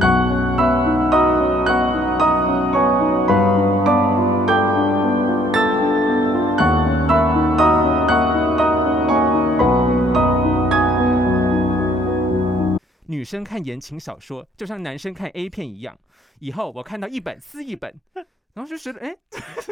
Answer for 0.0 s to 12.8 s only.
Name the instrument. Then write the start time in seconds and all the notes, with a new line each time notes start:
grand piano
0.01 B1 F#5 C#6 F#6
0.30 C#4
0.58 B3 E5 B5 E6
0.86 D#4
1.12 F#4 D#5 A#5 D#6
1.40 C#4
1.66 B3 F#5 C#6 F#6
1.94 D#4
2.20 F#4 D#5 A#5 D#6
2.48 C#4
2.73 B3 C#5 G#5 C#6
3.01 D#4
3.28 G2 B4 F5 B5
3.57 D4
3.86 B3 D5 A5 D6
4.17 F4
4.48 A4 G5 D6 G6
4.77 D4
5.03 B3
5.28 F4
5.54 A4 A5 E6 A6
5.81 D4
6.08 B3
6.34 F4
6.58 D#2 F#5 C#6 F#6
6.85 C#4
7.09 A#3 E5 B5 E6
7.35 D#4
7.58 F#4 D#5 A#5 D#6
7.84 C#4
8.09 A#3 F#5 C#6 F#6
8.34 D#4
8.58 F#4 D#5 A#5 D#6
8.85 C#4
9.09 A#3 C#5 G#5 C#6
9.33 D#4
9.59 B1 B4 F#5 B5
9.87 B3
10.15 F#2 D#5 A#5 D#6
10.45 D#4
10.71 F#4 G#5 D#6 G#6
10.98 B3
11.26 F#2
11.52 D#4
11.79 F#4
12.06 B3
12.30 F#2
12.59 D#4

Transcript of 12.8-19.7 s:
女生看言情小说就像男生看 A 片一样，以后我看到一本撕一本，然后就觉得哎，